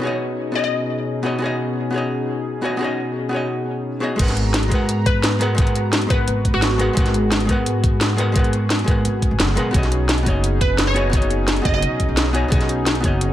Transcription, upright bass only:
4.19 4.70 G#1 loud
4.71 6.09 G#2 loud
6.10 6.26 G#2 loud
6.28 6.52 G#1 medium
6.54 6.87 G#1 medium
6.97 7.48 G#1 loud
7.49 8.86 G#2 loud
8.88 9.03 G#2 loud
9.05 9.30 G#1 medium
9.31 9.39 G#1 medium
9.40 9.55 F#1 medium
9.57 9.73 A#1 loud
9.74 10.25 B1 loud
10.26 11.64 F#1 loud
11.65 11.81 F#1 loud
11.83 12.07 B1 medium
12.09 12.42 B1 medium
12.52 13.03 B1 loud
13.04 13.32 F#1 loud

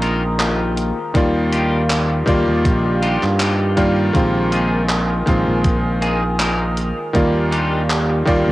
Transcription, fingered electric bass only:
0.00 0.91 A#1 loud
1.15 2.21 D#2 loud
2.27 2.43 D#2 medium
2.48 2.64 D#2 loud
2.65 3.16 A#1 loud
3.23 4.09 G2 medium
4.15 5.21 A#1 loud
5.27 5.43 A#1 medium
5.48 6.91 A#1 loud
7.15 8.22 D#2 loud
8.27 8.43 D#2 medium
8.48 8.51 D#2 loud

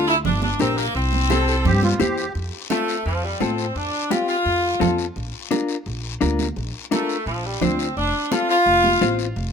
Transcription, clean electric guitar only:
0.00 0.14 D4 medium
0.00 0.15 F4 medium
0.00 0.15 A4 medium
0.60 0.85 D4 medium
0.60 0.85 G4 medium
0.60 0.85 A#4 medium
1.30 1.55 E4 medium
1.30 1.55 G4 medium
1.30 1.55 C5 medium
2.00 2.25 E4 medium
2.00 2.25 G4 medium
2.00 2.25 C5 medium
2.71 2.95 C4 medium
2.71 2.96 F4 medium
2.71 2.96 A4 medium
3.40 3.65 C4 medium
3.40 3.65 F4 medium
3.40 3.66 A4 medium
4.10 4.35 C4 medium
4.10 4.35 F4 medium
4.10 4.36 G4 medium
4.80 5.05 C4 medium
4.80 5.05 F4 medium
4.80 5.06 A4 medium
5.51 5.76 D4 medium
5.51 5.76 F4 medium
5.51 5.76 A#4 medium
6.21 6.46 D4 medium
6.21 6.46 F4 medium
6.21 6.46 A#4 loud
6.91 7.16 D4 medium
6.91 7.16 F4 medium
6.91 7.16 A#4 medium
7.62 7.86 D4 medium
7.62 7.87 F4 medium
7.62 7.87 C5 medium
8.31 8.56 C4 medium
8.31 8.57 F4 medium
8.31 8.57 A4 medium
9.01 9.26 C4 medium
9.01 9.26 F4 medium
9.01 9.27 C5 loud

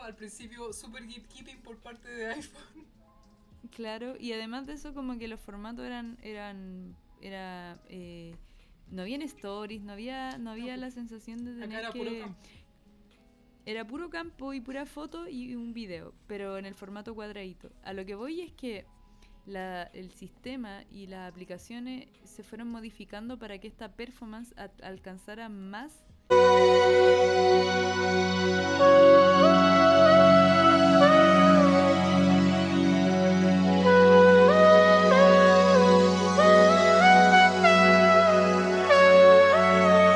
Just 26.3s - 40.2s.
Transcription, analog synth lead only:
26.30 27.53 B4 loud
28.79 29.44 C#5 loud
29.42 30.05 E5 loud
30.05 30.96 E5 loud
31.00 31.64 D#5 loud
31.64 31.91 C#5 loud
33.84 34.49 B4 loud
34.48 35.10 D#5 loud
35.11 35.76 C#5 loud
35.74 36.05 B4 medium
36.37 36.70 D#5 loud
36.69 37.00 E5 loud
37.00 37.30 F#5 loud
37.32 37.46 F#5 loud
37.63 38.28 E5 loud
38.27 38.58 D#5 medium
38.89 39.54 C#5 loud
39.52 39.86 E5 loud
39.84 40.15 D#5 loud

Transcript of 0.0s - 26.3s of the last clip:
Al principio, super gatekeeping por parte de iPhone. claro, y además de eso, como que los formatos eran. eran era, eh, no habían stories, no había, no había No, la sensación de tener era que. puro campo. Era puro campo y pura foto y un video, pero en el formato cuadradito. A lo que voy es que la- el sistema y las aplicaciones se fueron modificando para que esta performance alcanzara más